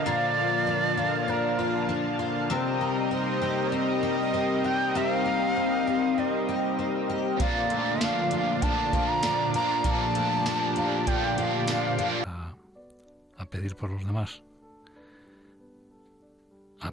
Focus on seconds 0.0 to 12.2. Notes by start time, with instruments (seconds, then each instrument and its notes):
Already playing: analog synth pad D3 F3 A#3 F5 A5
0.06 twelve-string acoustic guitar A#2 F4, shakuhachi D5
0.67 twelve-string acoustic guitar D4
0.97 twelve-string acoustic guitar F4
1.28 twelve-string acoustic guitar D4, shakuhachi A#4
1.59 twelve-string acoustic guitar F4
1.89 twelve-string acoustic guitar D4
2.19 twelve-string acoustic guitar F4
2.50 twelve-string acoustic guitar C3 G4, analog synth pad G3 C4 D#4 A#4 D#5, shakuhachi C5
2.81 twelve-string acoustic guitar A#3
3.11 twelve-string acoustic guitar C4, shakuhachi C5
3.42 twelve-string acoustic guitar G4
3.72 twelve-string acoustic guitar C4, shakuhachi D#5
4.03 twelve-string acoustic guitar G4
4.19 shakuhachi D#5
4.34 twelve-string acoustic guitar C4
4.64 twelve-string acoustic guitar G4, shakuhachi G5
4.95 twelve-string acoustic guitar C3 G4, shakuhachi E5
5.13 shakuhachi F5
5.26 twelve-string acoustic guitar A#3
5.57 twelve-string acoustic guitar C4
5.87 twelve-string acoustic guitar G4
6.18 twelve-string acoustic guitar C4, shakuhachi D#5
6.49 twelve-string acoustic guitar G4
6.79 twelve-string acoustic guitar C4
7.10 twelve-string acoustic guitar G4
7.37 overdriven electric guitar A#2 D3 F3, analog synth pad A#2 F3 D4 F4 D5, twelve-string acoustic guitar A#2 F4, kick, closed hi-hat
7.41 overdriven electric guitar A#3 D4, shakuhachi D5
7.45 overdriven electric guitar A4
7.70 twelve-string acoustic guitar A3, closed hi-hat
8.01 twelve-string acoustic guitar D4, shakuhachi F5, snare, closed hi-hat, tambourine
8.31 twelve-string acoustic guitar F4, closed hi-hat
8.61 overdriven electric guitar A#2 D3 F3 A#3 D4, twelve-string acoustic guitar D4, shakuhachi A5, kick, closed hi-hat
8.93 twelve-string acoustic guitar F4, kick, closed hi-hat
9.08 shakuhachi A#5
9.23 twelve-string acoustic guitar D4, snare, closed hi-hat, tambourine
9.54 overdriven electric guitar F3 A#3 D4, twelve-string acoustic guitar F4, shakuhachi A#5, closed hi-hat
9.83 overdriven electric guitar A#2 D3 F3 A#3 D4 A4, twelve-string acoustic guitar A#2 F4, analog synth pad G4, shakuhachi A#5, kick, closed hi-hat
9.90 shakuhachi A5
10.15 twelve-string acoustic guitar A3, closed hi-hat
10.44 overdriven electric guitar F3 A#3 D4, twelve-string acoustic guitar D4, snare, closed hi-hat, tambourine
10.50 overdriven electric guitar A4
10.76 twelve-string acoustic guitar F4, closed hi-hat
11.06 overdriven electric guitar A#2 D3 F3 A#3 D4 A4, twelve-string acoustic guitar D4, shakuhachi G5, kick, closed hi-hat
11.38 twelve-string acoustic guitar F4, closed hi-hat
11.68 twelve-string acoustic guitar D4, shakuhachi F5, snare, closed hi-hat, tambourine
11.98 overdriven electric guitar A#3 D4 A4, twelve-string acoustic guitar F4, closed hi-hat
12.03 overdriven electric guitar F3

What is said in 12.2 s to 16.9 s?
a a pedir por los demás, a